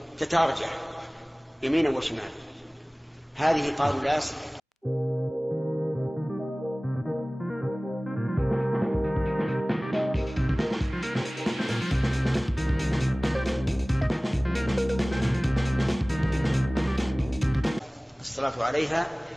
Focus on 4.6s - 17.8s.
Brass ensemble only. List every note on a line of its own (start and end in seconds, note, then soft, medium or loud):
4.84 5.26 C4 medium
4.84 5.26 D#4 medium
4.84 5.26 G4 medium
4.84 5.26 A#4 medium
5.28 5.92 C4 medium
5.28 5.92 D#4 medium
5.28 5.92 G4 medium
5.28 5.92 A#4 loud
5.94 6.14 C4 medium
5.94 6.14 D#4 medium
5.94 6.14 G4 medium
5.94 6.14 A#4 medium
6.38 6.58 C4 medium
6.38 6.58 D#4 medium
6.38 6.58 G4 medium
6.38 6.58 D#5 loud
6.61 6.74 C4 medium
6.61 6.74 D#4 medium
6.61 6.74 G4 medium
6.61 6.74 A#4 medium
7.05 7.18 C4 medium
7.05 7.18 D#4 medium
7.05 7.18 G4 medium
7.05 7.18 A#4 medium
7.61 7.72 C4 medium
7.61 7.72 D#4 medium
7.61 7.72 G4 medium
7.61 7.72 A#4 medium
7.83 7.94 C4 medium
7.83 7.94 D#4 medium
7.83 7.94 G4 medium
7.83 7.94 C5 medium
8.37 8.79 C4 medium
8.37 8.79 D#4 medium
8.37 8.79 G4 medium
8.37 8.79 A#4 loud
8.81 9.45 C4 loud
8.81 9.45 D#4 medium
8.81 9.45 G4 medium
8.81 9.45 A#4 loud
9.48 9.67 C4 medium
9.48 9.67 D#4 medium
9.48 9.67 G4 medium
9.48 9.67 A#4 medium
9.92 10.11 C4 medium
9.92 10.11 D#4 medium
9.92 10.11 G4 medium
9.92 10.11 D#5 loud
10.14 10.27 C4 medium
10.14 10.27 D#4 medium
10.14 10.27 G4 medium
10.14 10.27 A#4 medium
10.58 10.71 C4 medium
10.58 10.71 D#4 medium
10.58 10.71 G4 medium
10.58 10.71 A#4 medium
11.14 11.25 C4 medium
11.14 11.25 D#4 medium
11.14 11.25 G4 medium
11.14 11.25 A#4 medium
11.36 11.47 C4 medium
11.36 11.47 D#4 medium
11.36 11.47 G4 medium
11.36 11.47 A#4 medium